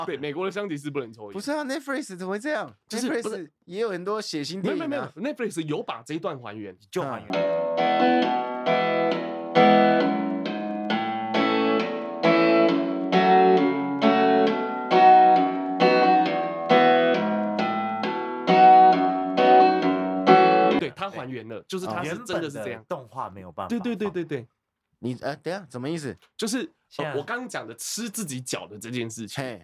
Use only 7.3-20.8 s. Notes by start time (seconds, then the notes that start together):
7.33 E2
7.77 E3 G#3 B3 E4
8.00 B3 E4
8.22 B2
8.66 E3 G#3 B3 E4
9.11 E2
9.55 E3 G#3 B3 E4
10.00 F#2
10.46 G#2
10.90 A2
11.34 E3 A3 C#4 E4
11.79 E2
12.23 E3 A3 C#4 E4
12.68 F#2
13.12 F#3 A3 C#4 F#4
13.57 C#3
14.02 F#3 A3 C#4 F#4
14.47 B2
14.91 F#3 B3 D#4 F#4
15.36 F#2
15.80 F#3 B3 D#4 F#4
16.03 D#4 F#4
16.26 E2
16.69 E3 B3 E4 F#4
17.14 G#2
17.59 A2
18.03 B2
18.47 F#3 B3 D#4 F#4
18.92 F#2
19.37 F#3 B3 D#4 F#4
19.60 D#4 F#4
19.82 F#2
20.27 E3 A3 C#4 F#4
20.71 C#3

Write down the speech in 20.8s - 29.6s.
对，它还原了，就是它是真的是这样。动画没有办法。对对对对对，你呃，等下什么意思？就是我刚刚讲的吃自己脚的这件事情，